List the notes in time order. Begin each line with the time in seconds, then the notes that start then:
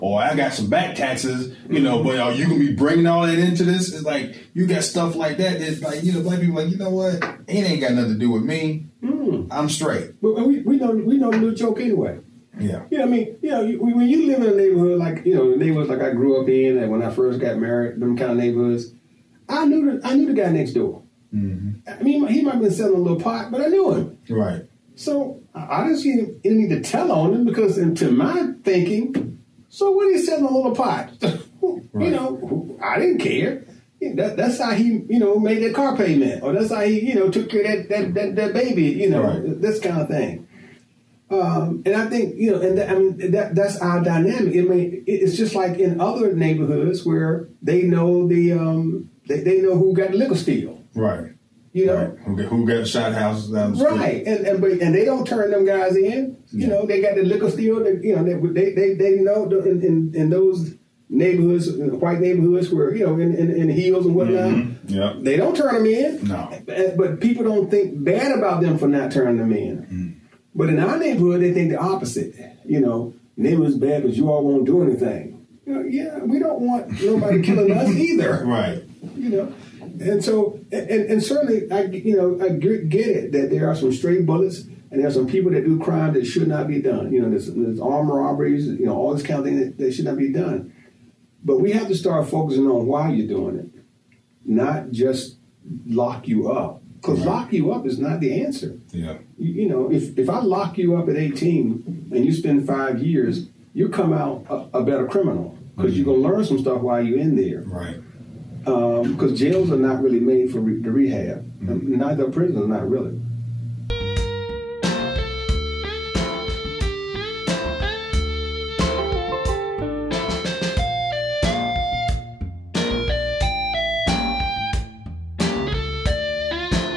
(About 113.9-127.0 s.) Already playing: A#4
114.00 G2
114.16 kick, closed hi-hat
114.49 D2
114.83 G3 A#3 F4 A4 C5, snare, closed hi-hat
114.99 C2
115.16 A4, kick
115.48 D2, kick, closed hi-hat
115.85 A4
116.14 D2 D3 F3 C4 E4, kick, snare, closed hi-hat
116.48 kick, snare
116.65 D3
116.81 G4, kick, closed hi-hat
117.14 A1 A4
117.47 D3 F3 C4 E4 C5, snare, closed hi-hat
117.64 D2
117.80 A4, kick
118.13 D2, kick, closed hi-hat
118.78 D2 D3 F3 C4 E4 C5, kick, snare, closed hi-hat
118.98 G4
119.12 F4, kick
119.28 D3
119.32 C5
119.45 G4, kick, closed hi-hat
119.78 A1 D4
120.11 D3 F3 C4 E4 A4, snare
120.28 D2, snare
120.45 C5, snare
120.61 snare
120.77 A#1 F5, kick, closed hi-hat
121.12 D5
121.42 A#1 A#2 F3 G#3 D4 F5, kick, snare, closed hi-hat
121.76 kick
121.92 A#2
122.08 kick, closed hi-hat
122.41 F2
122.74 A#2 F3 G#3 D4 A#4, snare, closed hi-hat
122.91 A#1
123.08 D5, kick
123.40 A1 G5, kick, closed hi-hat
123.75 E5
124.06 A1 A2 G3 A#3 C#4 G5, kick, snare, closed hi-hat
124.40 kick
124.56 A2
124.73 kick, closed hi-hat
125.06 E2
125.39 A2 G3 A#3 C#4 G4, snare, closed hi-hat
125.56 C#2
125.68 G#4
125.72 A4, kick
126.06 D2 D5, kick, closed hi-hat
126.51 F4
126.71 D2 D3 F3 C4 E4, kick, snare, closed hi-hat